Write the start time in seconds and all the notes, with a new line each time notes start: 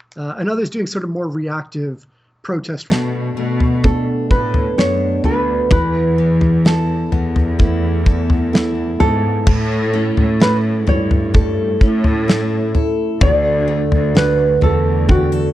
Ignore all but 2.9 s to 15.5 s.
Already playing: B2 A3 A4
2.90 D4, snare
3.37 B2 A3
3.60 floor tom
3.84 A3 B3 D4 A4, kick, floor tom
4.31 A2 A4 B4, kick
4.54 floor tom
4.77 F#2 A3 B3 D4 C#5, snare
5.24 D2 A3 B4, floor tom
5.71 E2 E3 B4, kick, floor tom
6.18 B3
6.41 floor tom
6.65 E4 A4, snare
7.12 E2 B3, floor tom
7.36 floor tom
7.59 A3 B3 E4, kick, floor tom
8.06 A4, kick
8.30 floor tom
8.53 B3 E4 A4, snare
9.00 G#2 B3 A4, floor tom
9.47 A2 A3, kick, floor tom, crash
9.93 C#4 E4
10.17 A2, floor tom
10.40 A3 E4 B4, snare
10.87 G2 C#4 E4 C#5, floor tom
11.11 floor tom
11.34 A3 A4, kick, floor tom
11.81 A2 C#4 E4, kick
12.04 floor tom
12.28 A3 E4, snare
12.74 E4 A4, floor tom
13.21 D2 D3 D5, kick, floor tom
13.68 A3
13.92 D2, floor tom
14.15 D3 F#4 B4, snare
14.61 E2 A3 A4, floor tom
15.08 D3 F#4 G4, kick, floor tom
15.32 A4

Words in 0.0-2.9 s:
uh, and others doing sort of more reactive protest